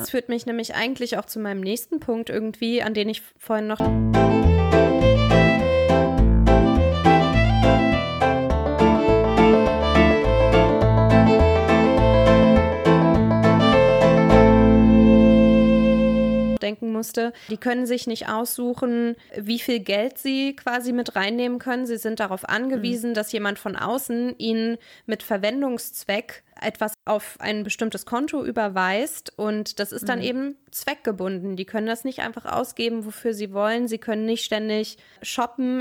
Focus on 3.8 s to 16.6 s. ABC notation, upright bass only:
X:1
M:4/4
L:1/8
Q:"Swing" 1/4=207
K:Am
V:1 name="Upright bass" clef=bass
A,,,4 E,,4 | A,,,4 E,,4 | A,,,4 E,,4 | A,,,4 E,,4 |
D,,4 A,,,4 | D,,4 A,,,4 | A,,,4 E,,4 | A,,,4 E,,4 |
A,,,4 E,,,4 | A,,,8- | A,,,8 |]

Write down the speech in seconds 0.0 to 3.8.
führt mich nämlich eigentlich auch zu meinem nächsten Punkt irgendwie, an den ich vorhin noch